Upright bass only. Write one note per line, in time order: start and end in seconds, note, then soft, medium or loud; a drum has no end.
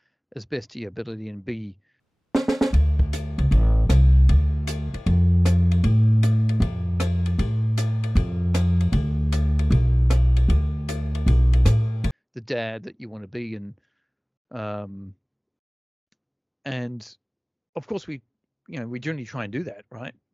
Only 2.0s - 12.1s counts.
2.73 3.34 D2 medium
3.38 3.50 C#2 medium
3.51 3.87 A1 medium
3.89 4.26 C2 medium
4.29 4.89 D2 medium
4.94 muted upright bass stroke soft
5.06 5.80 F2 medium
5.84 6.57 A2 medium
6.60 7.34 F2 medium
7.38 8.12 A2 medium
8.15 8.89 F2 medium
8.92 9.66 D2 medium
9.70 10.44 B1 medium
10.48 11.22 D2 medium
11.26 11.62 B1 medium
11.65 12.01 A2 medium
12.04 12.11 D2 medium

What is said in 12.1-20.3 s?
the dad that you want to be, and um, and of course we, you know, we generally try and do that, right?